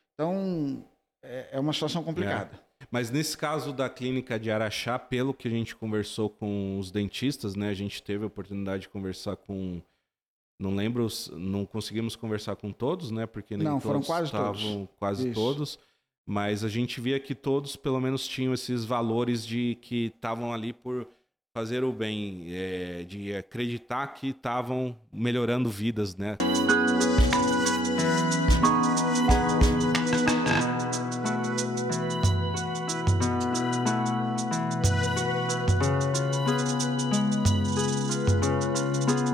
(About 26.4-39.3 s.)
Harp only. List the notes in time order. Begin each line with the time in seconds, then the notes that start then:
Already playing: F#2 B3 C#4 F#4 G#4
26.68 B3 C#4 G#4
27.00 G#4
27.65 C#4
27.98 E3
28.62 B3 D#4 G#4
28.96 D#4
29.29 B3 D#4 G#4
29.61 G#4
30.26 D#4
30.59 B2
30.91 E4
31.24 A3 E4 F#4
31.89 E3
32.54 F#4
32.87 E4
33.20 B2
33.52 E4
33.85 A3 E4 F#4
34.51 E3
35.16 F#4
35.48 E4
35.80 C#3
36.14 F4
36.46 B3 F4 G#4
37.11 G#3
37.77 G#4
38.09 F4
38.42 C#3
38.74 F4
39.07 B3 F4 G#4